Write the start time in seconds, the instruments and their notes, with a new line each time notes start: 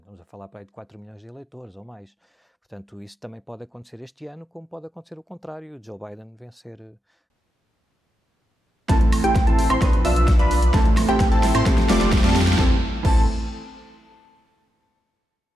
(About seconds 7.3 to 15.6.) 8.88 sub bass A1, grand piano A2 E3 A3 C4 A4, supersaw synth C4 E4 A4, analog synth pad A4 C5 E5 C6, digital synth lead A5, kick, snare, closed hi-hat, riser
9.01 closed hi-hat
9.12 open hi-hat, high woodblock
9.24 sub bass A1, supersaw synth C4 E4 G4, digital synth lead G5, closed hi-hat
9.36 kick, snare, closed hi-hat
9.47 sub bass A1, supersaw synth C4 E4 A4, digital synth lead A5, closed hi-hat
9.59 open hi-hat
9.70 sub bass A1, supersaw synth C4 E4 C5, digital synth lead C6, closed hi-hat, high woodblock
9.80 grand piano B2 F3 B3 D4 B4, analog synth pad F4 B4 D5 B5, kick, snare, closed hi-hat, high woodblock
9.93 closed hi-hat
10.05 sub bass B1, supersaw synth D4 F4 E5, digital synth lead E6, open hi-hat
10.16 closed hi-hat
10.28 kick, snare, closed hi-hat
10.39 sub bass B1, supersaw synth D4 F4 B4, digital synth lead B5, closed hi-hat
10.51 open hi-hat
10.62 closed hi-hat
10.73 sub bass A1, grand piano A2 E3 A3 C4 A4, supersaw synth C4 E4 A4, analog synth pad A4 C5 E5 C6, digital synth lead A5, kick, snare, closed hi-hat
10.86 closed hi-hat
10.97 snare, open hi-hat, high woodblock
11.09 sub bass A1, supersaw synth C4 E4 G4, digital synth lead G5, closed hi-hat
11.20 kick, snare, closed hi-hat
11.32 sub bass A1, supersaw synth C4 E4 A4, digital synth lead A5, closed hi-hat
11.43 snare, open hi-hat
11.55 sub bass A2, supersaw synth C4 E4 C5, digital synth lead C6, closed hi-hat, high woodblock
11.65 grand piano F3 A3 C4 G4, analog synth pad F5 G5, kick, snare, closed hi-hat
11.78 snare, closed hi-hat
11.89 sub bass F1, supersaw synth G3 A3 C4 F4 D5, digital synth lead D6, snare, open hi-hat
12.01 snare, closed hi-hat
12.12 kick, snare, closed hi-hat
12.18 snare
12.24 sub bass F2, supersaw synth G3 A3 C4 F4 A4, digital synth lead A5, snare, closed hi-hat
12.30 snare
12.36 snare, open hi-hat
12.41 snare
12.47 snare, closed hi-hat
12.53 grand piano E3, snare
12.58 sub bass A1, grand piano A3 C4 A4, supersaw synth C4 E4 A4, digital synth lead A5, kick, snare
13.03 sub bass A1, grand piano E3 A3 C4 A4, supersaw synth C4 E4 A4, digital synth lead A5, kick, crash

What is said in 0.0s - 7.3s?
Vamos a falar para aí de 4 milhões de eleitores ou mais. Portanto, isso também pode acontecer este ano, como pode acontecer o contrário, Joe Biden vencer